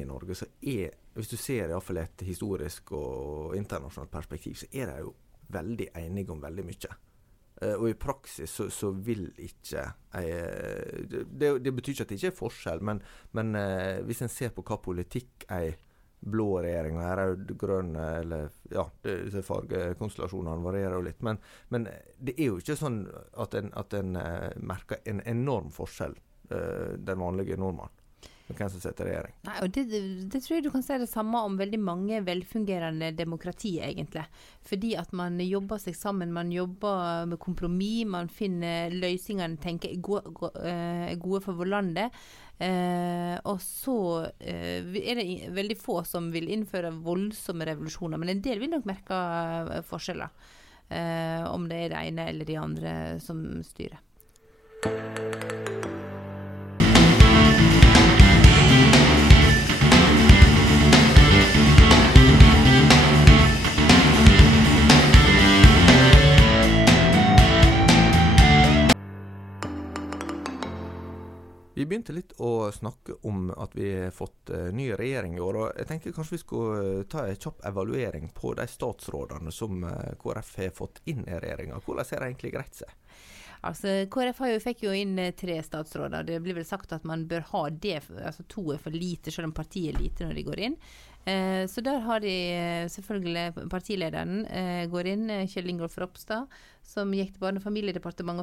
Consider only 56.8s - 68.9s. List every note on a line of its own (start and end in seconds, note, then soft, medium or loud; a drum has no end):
56.84 56.96 A1 medium
56.84 56.96 A2 medium
56.84 56.97 E3 medium
56.95 57.08 A1 medium
56.95 57.08 A2 medium
56.95 57.10 E3 medium
56.95 snare loud
56.95 open hi-hat medium
57.09 muted fingered electric bass stroke soft
57.09 muted distorted electric guitar stroke medium
57.20 57.32 A2 medium
57.20 57.33 A3 medium
57.20 57.33 E4 loud
57.20 kick loud
57.20 open hi-hat medium
57.33 57.45 D2 loud
57.33 57.45 D3 medium
57.33 57.45 A3 loud
57.45 muted fingered electric bass stroke soft
57.45 muted distorted electric guitar stroke medium
57.45 open hi-hat medium
57.58 57.70 A1 medium
57.58 57.71 A2 medium
57.58 57.72 E3 medium
57.70 57.81 A1 medium
57.70 57.83 A2 medium
57.70 57.84 E3 medium
57.70 open hi-hat medium
57.82 57.94 A1 medium
57.82 57.94 A2 medium
57.82 57.95 E3 loud
57.82 kick loud
57.94 58.07 A1 medium
57.94 58.08 A2 medium
57.94 58.09 E3 medium
57.94 snare loud
57.94 open hi-hat medium
58.09 muted fingered electric bass stroke soft
58.09 muted distorted electric guitar stroke medium
58.19 58.31 G2 medium
58.19 58.33 G3 loud
58.19 58.33 D4 loud
58.19 kick loud
58.19 open hi-hat medium
58.33 58.44 A1 medium
58.33 58.46 A2 medium
58.33 58.46 E3 medium
58.44 58.56 D2 loud
58.44 58.57 D3 medium
58.44 58.58 A3 loud
58.44 kick loud
58.44 crash loud
58.57 58.69 D2 medium
58.57 58.70 D3 medium
58.57 58.70 A3 medium
58.68 58.81 C3 loud
58.68 58.82 C4 medium
58.68 58.82 G4 loud
58.68 open hi-hat medium
58.81 58.93 D2 medium
58.81 58.94 D3 medium
58.81 58.95 A3 medium
58.93 59.06 D2 medium
58.93 59.07 D3 medium
58.93 59.08 A3 medium
58.93 snare loud
58.93 open hi-hat medium
59.07 59.30 D2 medium
59.07 59.28 D3 medium
59.07 59.28 A3 medium
59.17 open hi-hat medium
59.30 59.43 D2 medium
59.30 59.44 D3 medium
59.30 59.44 A3 loud
59.30 kick loud
59.42 muted fingered electric bass stroke soft
59.42 muted distorted electric guitar stroke medium
59.42 open hi-hat medium
59.66 muted fingered electric bass stroke soft
59.66 muted distorted electric guitar stroke medium
59.66 open hi-hat medium
59.81 59.93 D2 medium
59.81 59.94 D3 medium
59.81 59.94 A3 medium
59.91 60.05 F2 loud
59.91 60.06 F3 medium
59.91 60.06 C4 loud
59.91 snare loud
59.91 open hi-hat medium
60.07 60.18 D2 medium
60.07 60.18 D3 medium
60.07 60.19 A3 medium
60.17 60.29 D2 medium
60.17 60.32 D3 medium
60.17 60.31 A3 medium
60.17 open hi-hat medium
60.29 60.41 G2 loud
60.29 60.43 G3 medium
60.29 60.44 D4 loud
60.29 kick loud
60.41 60.54 D2 medium
60.41 60.56 D3 medium
60.41 60.55 A3 medium
60.41 kick medium
60.41 open hi-hat medium
60.56 60.67 D2 medium
60.56 60.69 D3 medium
60.56 60.69 A3 medium
60.66 60.80 D2 medium
60.66 60.81 D3 medium
60.66 open hi-hat medium
60.71 60.81 A3 medium
60.81 60.92 D2 medium
60.81 60.93 D3 medium
60.81 60.93 A3 medium
60.92 61.04 D2 medium
60.92 61.05 D3 medium
60.92 61.06 A3 medium
60.92 snare loud
60.92 open hi-hat medium
61.06 muted fingered electric bass stroke soft
61.06 muted distorted electric guitar stroke medium
61.16 61.28 D3 medium
61.16 61.29 D4 medium
61.16 61.30 A4 loud
61.16 kick loud
61.16 open hi-hat medium
61.30 61.41 G2 loud
61.30 61.42 G3 loud
61.30 61.42 D4 loud
61.41 muted fingered electric bass stroke soft
61.41 muted distorted electric guitar stroke medium
61.41 open hi-hat medium
61.55 61.66 D2 medium
61.55 61.66 D3 medium
61.55 61.67 A3 medium
61.66 61.78 D2 medium
61.66 61.78 D3 medium
61.66 61.79 A3 medium
61.66 open hi-hat medium
61.78 61.90 D2 loud
61.78 61.91 D3 loud
61.78 61.91 A3 loud
61.78 kick loud
61.90 62.02 D2 medium
61.90 62.03 D3 medium
61.90 62.05 A3 medium
61.90 snare loud
61.90 open hi-hat medium
62.03 muted fingered electric bass stroke soft
62.03 muted distorted electric guitar stroke medium
62.15 62.27 C3 medium
62.15 62.28 C4 loud
62.15 62.28 G4 loud
62.15 kick loud
62.15 open hi-hat medium
62.28 62.40 D2 medium
62.28 62.40 D3 medium
62.28 62.41 A3 medium
62.40 62.52 D2 loud
62.40 62.51 D3 loud
62.40 62.52 A3 loud
62.40 kick loud
62.40 open hi-hat medium
62.52 62.65 D2 medium
62.52 62.66 D3 medium
62.52 62.65 A3 medium
62.65 62.77 C3 medium
62.65 62.78 C4 loud
62.65 62.78 G4 loud
62.65 open hi-hat medium
62.78 62.90 D2 medium
62.78 62.89 D3 medium
62.78 62.89 A3 medium
62.90 63.02 D2 medium
62.90 63.02 D3 medium
62.90 63.02 A3 medium
62.90 snare loud
62.90 open hi-hat medium
63.03 63.26 D2 medium
63.03 63.23 D3 medium
63.03 63.23 A3 medium
63.15 open hi-hat medium
63.27 63.39 D2 loud
63.27 63.39 D3 loud
63.27 63.40 A3 loud
63.27 kick loud
63.39 muted distorted electric guitar stroke medium
63.39 muted fingered electric bass stroke soft
63.39 open hi-hat medium
63.64 muted fingered electric bass stroke soft
63.64 muted distorted electric guitar stroke medium
63.64 open hi-hat medium
63.78 63.89 D2 medium
63.78 63.90 D3 medium
63.78 63.90 A3 medium
63.89 64.02 F2 loud
63.89 64.02 F3 medium
63.89 64.02 C4 medium
63.89 snare loud
63.89 open hi-hat medium
64.03 64.14 D2 medium
64.03 64.14 D3 medium
64.03 64.14 A3 medium
64.13 64.26 D2 medium
64.13 64.27 D3 medium
64.13 64.26 A3 medium
64.13 open hi-hat medium
64.26 64.38 G2 loud
64.26 64.39 G3 medium
64.26 64.39 D4 loud
64.26 kick loud
64.39 64.51 D2 medium
64.39 64.52 D3 medium
64.39 64.53 A3 medium
64.39 kick medium
64.39 open hi-hat medium
64.52 64.64 D2 medium
64.52 64.64 D3 medium
64.52 64.64 A3 medium
64.64 64.77 D2 medium
64.64 64.76 D3 medium
64.64 64.77 A3 medium
64.64 open hi-hat medium
64.77 64.89 D2 medium
64.77 64.89 D3 medium
64.77 64.89 A3 medium
64.89 65.01 D2 medium
64.89 65.01 D3 medium
64.89 65.02 A3 medium
64.89 snare loud
64.89 open hi-hat loud
65.02 muted fingered electric bass stroke soft
65.02 muted distorted electric guitar stroke medium
65.14 65.26 D3 medium
65.14 65.26 D4 medium
65.14 65.27 A4 loud
65.14 kick loud
65.14 open hi-hat medium
65.27 65.39 G2 medium
65.27 65.39 G3 loud
65.27 65.40 D4 loud
65.39 65.63 G2 medium
65.39 65.64 G3 loud
65.39 65.64 D4 loud
65.39 65.65 G4 loud
65.39 open hi-hat medium
65.63 65.75 D2 loud
65.63 65.76 D3 medium
65.63 65.77 A3 medium
65.63 kick loud
65.63 open hi-hat medium
65.77 65.88 F2 medium
65.77 65.88 F3 medium
65.77 65.89 C4 loud
65.88 66.12 C3 loud
65.88 66.14 C4 medium
65.88 66.14 G4 medium
65.88 66.14 C5 loud
65.88 66.15 D5 medium
65.88 snare loud
65.88 open hi-hat medium
66.13 66.37 D3 medium
66.13 66.38 D4 medium
66.13 66.39 A4 loud
66.13 66.66 C#5 medium
66.13 66.39 D5 loud
66.13 kick loud
66.13 open hi-hat medium
66.38 66.82 A1 medium
66.38 66.62 A2 medium
66.38 66.62 E3 loud
66.38 66.62 A3 loud
66.38 kick loud
66.38 closed hi-hat medium
66.63 66.86 A2 medium
66.63 66.86 E3 medium
66.63 67.11 E5 medium
66.63 closed hi-hat medium
66.87 67.11 E1 medium
66.87 67.11 A2 medium
66.87 67.11 E3 medium
66.87 snare loud
66.87 closed hi-hat medium
67.13 67.36 G2 medium
67.13 67.36 A2 medium
67.13 67.37 E3 medium
67.13 67.39 F#5 medium
67.13 closed hi-hat medium
67.38 67.82 A1 medium
67.38 67.62 A2 medium
67.38 67.62 E3 loud
67.38 67.62 A3 loud
67.38 67.64 E5 medium
67.38 kick medium
67.38 closed hi-hat medium
67.63 67.86 A2 medium
67.63 67.86 E3 medium
67.63 68.41 G5 medium
67.63 kick medium
67.63 closed hi-hat medium
67.88 68.11 A1 medium
67.88 68.11 A2 medium
67.88 68.12 E3 medium
67.88 snare loud
67.88 closed hi-hat medium
68.13 68.36 E2 medium
68.13 68.37 A2 medium
68.13 68.37 E3 medium
68.13 closed hi-hat medium
68.38 68.61 D2 loud
68.38 68.63 D3 medium
68.38 68.63 A3 loud
68.38 68.63 D4 loud
68.38 68.64 F#5 medium
68.38 kick loud
68.38 closed hi-hat medium
68.64 68.86 D2 medium
68.64 68.87 D3 medium
68.64 68.87 A3 medium
68.64 68.93 E5 medium
68.64 closed hi-hat medium
68.89 68.93 D2 medium
68.89 68.93 D3 medium
68.89 68.93 A3 medium
68.89 closed hi-hat loud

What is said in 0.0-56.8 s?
i Norge, så er, hvis du ser iallfall et historisk og internasjonalt perspektiv, så er de jo veldig enige om veldig mye. Uh, og i praksis så, så vil ikke jeg, det, det, betyr ikke at det ikke er forskjell, men, men hvis en ser på hva politikk ei blå regjeringa er rød-grønn, eller ja, disse fargekonstellasjonene varierer jo litt. Men, men, det er jo ikke sånn at en, at en merker en enorm forskjell, den vanlige nordmann. Hvem som sitter i regjering. Nei, og det, det, tror jeg du kan si det samme om veldig mange velfungerende demokrati, egentlig. Fordi at man jobber seg sammen, man jobber med kompromiss, man finner løsningene tenker er gode, gode for landet. Eh, og så eh, er det veldig få som vil innføre voldsomme revolusjoner, men en del vil nok merke eh, forskjeller. Eh, om det er det ene eller de andre som styrer.